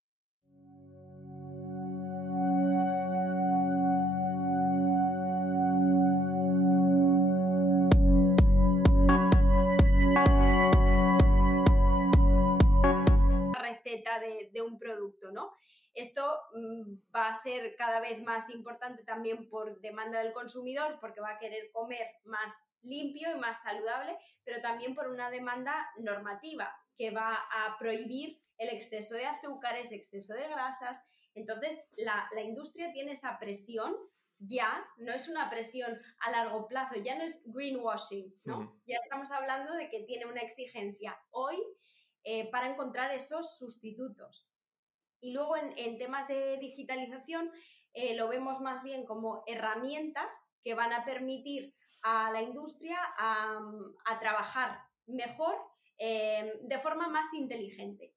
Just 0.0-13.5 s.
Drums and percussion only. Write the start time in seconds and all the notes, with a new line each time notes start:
7.92 kick
8.38 kick
8.85 kick
9.32 kick
9.79 kick
10.26 kick
10.73 kick
11.20 kick
11.66 kick
12.13 kick
12.60 kick
13.07 kick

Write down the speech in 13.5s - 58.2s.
receta de, de, un producto, ¿no? Esto mm, va a ser cada vez más importante también por demanda del consumidor, porque va a querer comer más limpio y más saludable, pero también por una demanda normativa que va a prohibir el exceso de azúcares, exceso de grasas. Entonces, la, industria tiene esa presión ya, no es una presión a largo plazo, ya no es greenwashing, ¿no? Ya estamos hablando de que tiene una exigencia hoy eh, para encontrar esos sustitutos. Y luego en, temas de digitalización eh, lo vemos más bien como herramientas que van a permitir a la industria a, trabajar mejor em, de forma más inteligente.